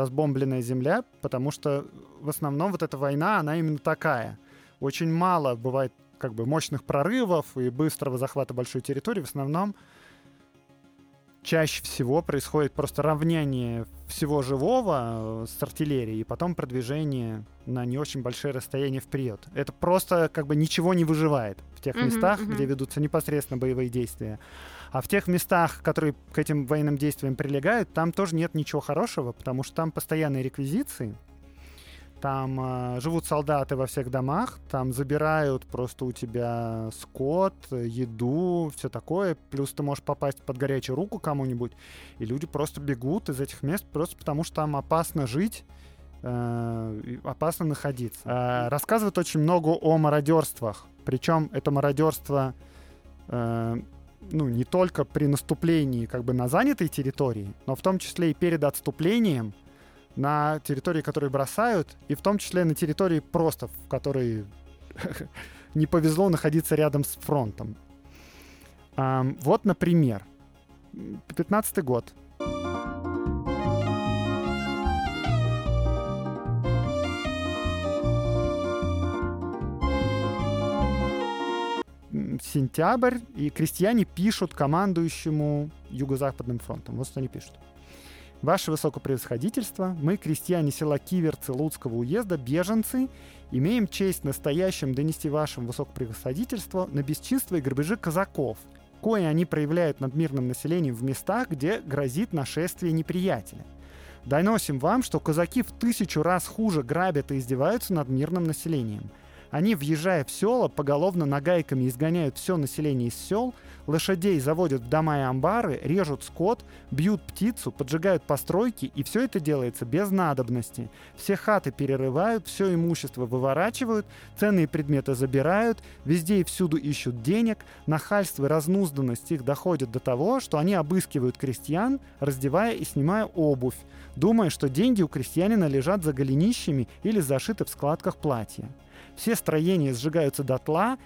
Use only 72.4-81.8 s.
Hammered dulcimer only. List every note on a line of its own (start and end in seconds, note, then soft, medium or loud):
72.64 72.70 D4 medium
72.64 72.70 F4 medium
72.74 72.85 A#3 medium
72.74 72.85 D4 medium
72.74 72.85 F4 medium
73.04 73.10 D4 medium
73.04 73.10 F4 medium
73.14 73.25 A#3 medium
73.14 73.25 D4 medium
73.14 73.26 F4 medium
73.46 73.51 C#4 medium
73.46 73.51 F4 medium
73.55 73.85 G#3 medium
73.55 73.66 C#4 medium
73.55 73.66 F4 medium
73.85 74.33 G#3 medium
73.85 73.96 C#4 medium
73.85 73.96 F4 medium
74.25 74.31 C#4 medium
74.25 74.31 F4 medium
74.34 74.73 G#3 medium
74.34 74.46 C#4 medium
74.34 74.46 F4 medium
74.66 74.71 C#4 medium
74.66 74.71 F4 medium
74.74 74.91 G#3 medium
74.74 74.85 C#4 medium
74.74 74.85 F4 medium
75.05 75.10 D#4 medium
75.05 75.11 G4 medium
75.14 75.25 A#3 medium
75.14 75.25 D#4 medium
75.14 75.26 G4 medium
75.44 75.55 A#3 medium
75.44 75.55 D#4 medium
75.44 75.55 G4 medium
75.85 75.90 D#4 medium
75.85 75.91 G4 medium
75.96 76.06 A#3 medium
75.96 76.06 D#4 medium
75.96 76.06 G4 medium
76.25 76.30 D#4 medium
76.25 76.31 G4 medium
76.35 76.45 A#3 medium
76.35 76.46 D#4 medium
76.35 76.46 G4 medium
76.63 76.69 D4 medium
76.63 76.70 F4 medium
76.74 76.85 A#3 medium
76.74 76.84 D4 medium
76.74 76.85 F4 medium
77.03 77.14 A#3 medium
77.03 77.14 D4 medium
77.03 77.14 F4 medium
77.45 77.50 D4 medium
77.45 77.50 F4 medium
77.55 77.65 A#3 medium
77.55 77.65 D4 soft
77.55 77.65 F4 medium
77.84 77.89 D4 medium
77.84 77.90 G4 medium
77.95 78.05 A#3 medium
77.95 78.05 D4 soft
77.95 78.05 F4 medium
78.24 78.29 D4 medium
78.24 78.29 F4 medium
78.34 78.44 A#3 medium
78.34 78.44 D4 medium
78.34 78.44 F4 medium
78.63 78.73 A#3 medium
78.63 78.74 D4 medium
78.63 78.73 F4 medium
79.02 79.07 D4 medium
79.02 79.08 F4 medium
79.13 79.23 A#3 medium
79.13 79.23 D4 medium
79.13 79.23 F4 medium
79.41 79.47 D4 medium
79.41 79.47 F4 medium
79.53 79.62 A#3 medium
79.53 79.62 D4 medium
79.53 79.62 G4 medium
79.81 79.86 C#4 medium
79.81 79.87 F4 medium
79.92 80.21 G#3 medium
79.92 80.02 C#4 medium
79.92 80.02 F4 medium
80.22 80.71 G#3 medium
80.22 80.31 C#4 medium
80.22 80.31 F4 medium
80.60 80.65 C#4 medium
80.60 80.66 F4 medium
80.72 81.09 G#3 medium
80.72 80.81 C#4 medium
80.72 80.81 F4 medium
81.00 81.04 C#4 medium
81.00 81.05 F4 medium
81.10 81.25 G#3 medium
81.10 81.19 C#4 soft
81.10 81.19 F4 medium
81.39 81.44 D4 medium
81.39 81.44 F4 medium
81.48 81.58 A#3 medium
81.48 81.58 D4 soft
81.48 81.58 F4 medium
81.76 81.82 A#3 medium
81.76 81.82 D4 medium
81.76 81.82 F4 medium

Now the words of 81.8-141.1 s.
сентябрь, и крестьяне пишут командующему Юго-Западным фронтом. Вот что они пишут. Ваше Высокопревосходительство, мы, крестьяне села Киверцы Луцкого уезда, беженцы, имеем честь настоящим донести вашему Высокопревосходительству на бесчинство и грабежи казаков, кое они проявляют над мирным населением в местах, где грозит нашествие неприятеля. Доносим вам, что казаки в тысячу раз хуже грабят и издеваются над мирным населением. Они, въезжая в села, поголовно нагайками изгоняют все население из сел, лошадей заводят в дома и амбары, режут скот, бьют птицу, поджигают постройки, и все это делается без надобности. Все хаты перерывают, все имущество выворачивают, ценные предметы забирают, везде и всюду ищут денег, нахальство и разнузданность их доходят до того, что они обыскивают крестьян, раздевая и снимая обувь, думая, что деньги у крестьянина лежат за голенищами или зашиты в складках платья. Все строения сжигаются дотла,